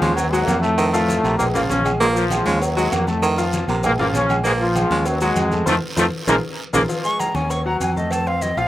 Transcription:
Already playing: F3 F4
0.01 D#2 G#3 C#4 C#5 C#6, cowbell, high conga, short guiro, maracas
0.16 F#2 F#3, cowbell, high conga, low agogo, long guiro, maracas
0.30 G#2 F#3 G#3 F#4 F#5, high conga, maracas
0.46 F2 A#2 A#3, cowbell, high conga, low timbale, low agogo, short guiro, maracas
0.61 A2 A3 A4 A5, short guiro, maracas
0.78 D#3, cowbell, high conga, low agogo, long guiro, maracas
0.92 A2 F3 A3 F4 F5, high conga, low agogo, maracas
1.08 cowbell, high conga, short guiro, maracas
1.23 A#1 C3 A#3 A#4 A#5, high conga, low agogo, short guiro, maracas
1.38 A#2 G#3 A#3 G#4 G#5, cowbell, high conga, low conga, low agogo, long guiro, maracas
1.53 A#2 C#3 F3 A#3 F4 F5, cowbell, high conga, low conga, maracas
1.68 A#1 C#3 C#4, cowbell, high conga, low timbale, low agogo, short guiro, maracas
1.85 G#3 G#4 G#5, high conga, low agogo, short guiro, maracas
1.99 G#2 F3 G#3 A#3 F4 F5, cowbell, high conga, long guiro, maracas
2.15 F3 F4, high conga, maracas
2.30 G#3 G#4 G#5, cowbell, high conga, low agogo, short guiro, maracas
2.46 D#2 G#3 C#4 C#5 C#6, cowbell, high conga, short guiro, maracas
2.61 F#2 F#3, cowbell, high conga, low agogo, long guiro, maracas
2.76 G#2 F#3 G#3 F#4 F#5, high conga, maracas
2.92 F2 A#2 A#3, cowbell, high conga, low timbale, low agogo, short guiro, maracas
3.07 A2 A3 A4 A5, high conga, short guiro, maracas
3.22 D#3, cowbell, high conga, low agogo, long guiro, maracas
3.38 F3 F4 F5, high conga, low agogo, maracas
3.53 cowbell, high conga, short guiro, maracas
3.68 A#1 C3 A#3 A#4 A#5, high conga, low agogo, short guiro, maracas
3.83 A#2 G#3 A#3 G#4 G#5, cowbell, high conga, low conga, low agogo, long guiro, maracas
3.99 G#1 A#2 C#3 F3 A#3 F4 F5, cowbell, high conga, low conga
4.13 A#1 C#3 C#4, cowbell, high conga, low timbale, low agogo, short guiro, maracas
4.29 G#3 G#4 G#5, high conga, low agogo, short guiro, maracas
4.44 G#2 F3 G#3 A#3 F4 F5, cowbell, high conga, long guiro, maracas
4.61 F3 F4, high conga
4.75 G#3 G#4 G#5, cowbell, high conga, low agogo, short guiro, maracas
4.90 D#2 G#3 C#4 C#5 C#6, cowbell, high conga, short guiro, maracas
5.06 F#2 F#3, cowbell, high conga, low agogo, long guiro, maracas
5.21 G#2 F#3 G#3 F#4 F#5, high conga, maracas
5.36 F2, cowbell, high conga, low agogo, short guiro, maracas
5.52 A3 A4 A5, high conga, short guiro, maracas
5.66 F2 D#3 F3 A3 F4 A4 C5, cowbell, high conga, high timbale, long guiro, maracas
5.96 F2 D#3 F3 A3 F4 A4 C5, cowbell, high conga, high timbale, long guiro, maracas
6.27 A#1 C#3 F3 G#3 A#3 F4 G#4 A#4, cowbell, high conga, high timbale, long guiro, maracas
6.73 A#1 C#3 F3 G#3 A#3 F4 G#4 A#4, cowbell, high conga, high timbale, long guiro, maracas
6.88 F3 F4 F5, cowbell, high conga, maracas
7.04 G#3 G#4 G#5 C#6, high conga, maracas
7.19 A#5, cowbell, high conga, low agogo, maracas
7.34 D#2 C#4 C#5 G#5 C#6, cowbell, high conga, maracas
7.50 C#6, cowbell, high conga, low agogo, maracas
7.66 F#3 F#4 F#5 A#5, high conga
7.80 F2 G#5, cowbell, high conga, low agogo, maracas
7.96 A3 A4 D#5 A5, high conga, maracas
8.11 A5, cowbell, high conga, low agogo, maracas
8.27 C4 C5 F5 C6, high conga, low agogo
8.41 D#5, cowbell, high conga, maracas
8.57 A#1 F3 F4 F5, high conga, low agogo, maracas

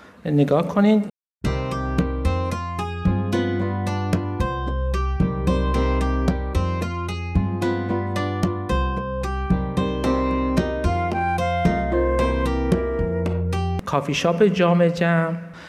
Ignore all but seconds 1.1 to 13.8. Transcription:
1.44 C2 C3 D#3 G3 C4 G4, high conga
1.71 G4, high conga
1.98 D#3 G3 C4 G4, high conga
2.25 F2 C4, high conga
2.52 F4, muted nylon-string guitar stroke, high conga
2.78 G#4, high conga
3.05 G2 F3 G#3 C4 F4, high conga
3.32 F3 G#3 B3 C4 F4, high conga
3.60 G3 B3 F4, high conga
3.86 D4, high conga
4.13 G3 B3 F4, high conga
4.40 C2 C5
4.67 muted nylon-string guitar stroke, high conga
4.94 G4, high conga
5.20 C2 D#3 G3 C4 G4, high conga
5.47 D#3 G3 C4 G4 C5, high conga
5.74 C3 D#3 G3 C4 G4, high conga
6.01 G4, high conga
6.28 D#3 G3 C4 G4, high conga
6.55 F2 C4, high conga
6.81 F4, muted nylon-string guitar stroke, high conga
7.09 G#4, high conga
7.35 G2 F3 G#3 C4 F4, high conga
7.61 F3 G#3 B3 C4 F4, high conga
7.89 G3 B3 F4, high conga
8.16 D4, high conga
8.43 G3 B3 F4, high conga
8.69 C2 C5
8.96 muted nylon-string guitar stroke, high conga
9.23 G4, high conga
9.50 C2 D#3 G3 C4 G4, high conga
9.77 D#3 G3 C4 G4 C5, high conga
10.04 C3 D#3 G3 C4 G4, high bongo, high conga
10.31 high bongo, high conga
10.57 D#3 G3 C4 D#4 G4, high bongo, high conga
10.84 F2 F4 F5, high bongo, high conga
11.11 G5, muted nylon-string guitar stroke, high bongo, high conga
11.38 C5 F5, high conga
11.65 C2 D#3 A3 C4 D#4 F4, high bongo, low bongo, high conga
11.92 D#3 A3 C4 F4 C5, high bongo, high conga
12.18 C3 E3 A#3 C4 E4 C5, high bongo, high conga
12.45 G4 A#4, high bongo, high conga
12.72 E3 A#3 C4 E4, high bongo, high conga
12.99 F2, high bongo
13.25 muted nylon-string guitar stroke, high bongo, high conga
13.52 G4, high conga

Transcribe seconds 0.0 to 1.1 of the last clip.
نگاه کنین.